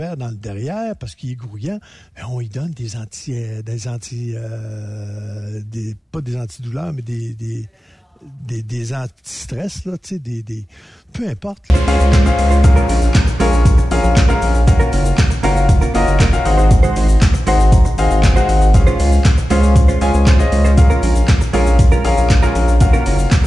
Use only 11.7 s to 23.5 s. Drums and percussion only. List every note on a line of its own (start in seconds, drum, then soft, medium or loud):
11.74 shaker medium
11.88 open hi-hat medium
11.88 shaker soft
11.88 shaker medium
12.00 shaker medium
12.13 kick loud
12.13 snare medium
12.13 clap loud
12.13 closed hi-hat medium
12.13 shaker medium
12.26 shaker medium
12.38 open hi-hat medium
12.38 shaker soft
12.51 shaker medium
12.64 kick loud
12.64 closed hi-hat medium
12.64 shaker medium
12.76 shaker medium
12.89 open hi-hat medium
12.89 shaker soft
12.89 shaker medium
13.02 shaker medium
13.14 kick loud
13.14 snare loud
13.14 clap loud
13.14 closed hi-hat medium
13.14 shaker medium
13.27 shaker medium
13.40 open hi-hat medium
13.40 shaker medium
13.53 shaker medium
13.65 kick loud
13.65 closed hi-hat medium
13.65 shaker medium
13.78 shaker medium
13.91 open hi-hat medium
13.91 shaker medium
13.91 shaker soft
14.03 shaker medium
14.16 kick loud
14.16 snare loud
14.16 clap loud
14.16 closed hi-hat medium
14.16 shaker medium
14.29 shaker medium
14.42 open hi-hat medium
14.42 shaker medium
14.42 shaker soft
14.54 shaker medium
14.67 kick loud
14.67 closed hi-hat medium
14.67 shaker medium
14.80 shaker soft
14.92 open hi-hat medium
14.92 shaker soft
14.92 shaker medium
15.05 shaker medium
15.18 kick loud
15.18 snare loud
15.18 clap loud
15.18 closed hi-hat medium
15.18 shaker medium
15.31 shaker medium
15.43 open hi-hat medium
15.43 shaker medium
15.56 shaker medium
15.69 kick loud
15.69 closed hi-hat medium
15.69 shaker medium
15.81 shaker medium
15.95 open hi-hat medium
15.95 shaker medium
15.95 shaker soft
16.07 shaker medium
16.20 kick loud
16.20 snare loud
16.20 clap loud
16.20 closed hi-hat medium
16.20 shaker medium
16.33 shaker medium
16.45 open hi-hat medium
16.45 shaker soft
16.58 shaker medium
16.71 kick loud
16.71 closed hi-hat medium
16.71 shaker medium
16.83 shaker medium
16.96 open hi-hat medium
16.96 shaker medium
17.09 shaker medium
17.21 kick loud
17.21 snare loud
17.21 clap loud
17.21 closed hi-hat medium
17.21 shaker medium
17.34 shaker medium
17.47 open hi-hat medium
17.47 shaker medium
17.47 shaker soft
17.60 shaker medium
17.72 kick loud
17.72 closed hi-hat medium
17.72 shaker medium
17.85 shaker medium
17.98 open hi-hat medium
17.98 shaker medium
17.98 shaker soft
18.11 shaker medium
18.23 kick loud
18.23 snare loud
18.23 clap loud
18.23 closed hi-hat medium
18.23 shaker medium
18.36 shaker medium
18.49 open hi-hat medium
18.49 shaker medium
18.49 shaker soft
18.61 shaker medium
18.74 kick loud
18.74 closed hi-hat medium
18.74 shaker medium
18.87 shaker medium
18.99 open hi-hat medium
18.99 shaker soft
18.99 shaker medium
19.12 shaker medium
19.25 kick loud
19.25 snare loud
19.25 clap loud
19.25 closed hi-hat medium
19.25 shaker medium
19.37 shaker medium
19.50 open hi-hat medium
19.50 shaker medium
19.63 shaker medium
19.76 kick loud
19.76 closed hi-hat medium
19.76 shaker medium
19.88 shaker medium
20.01 open hi-hat medium
20.01 shaker medium
20.01 shaker soft
20.14 shaker medium
20.27 kick loud
20.27 snare medium
20.27 clap loud
20.27 closed hi-hat medium
20.27 shaker medium
20.40 shaker medium
20.52 open hi-hat medium
20.52 shaker soft
20.65 shaker medium
20.78 kick loud
20.78 closed hi-hat medium
20.78 shaker medium
20.90 shaker soft
20.90 shaker medium
21.03 open hi-hat medium
21.03 shaker soft
21.03 shaker medium
21.15 shaker medium
21.28 kick loud
21.28 snare loud
21.28 clap loud
21.28 closed hi-hat medium
21.28 shaker medium
21.41 shaker medium
21.54 open hi-hat medium
21.54 shaker medium
21.67 shaker medium
21.79 kick loud
21.79 closed hi-hat medium
21.79 shaker medium
21.91 shaker medium
22.05 open hi-hat medium
22.05 shaker medium
22.05 shaker soft
22.17 shaker medium
22.30 kick loud
22.30 snare loud
22.30 clap loud
22.30 closed hi-hat medium
22.30 shaker medium
22.43 shaker medium
22.55 open hi-hat medium
22.55 shaker soft
22.68 shaker medium
22.80 kick loud
22.80 closed hi-hat medium
22.80 shaker medium
22.93 shaker medium
22.93 shaker soft
23.06 open hi-hat medium
23.06 shaker soft
23.06 shaker medium
23.19 shaker medium
23.31 kick loud
23.31 snare loud
23.31 clap loud
23.31 closed hi-hat medium
23.31 shaker medium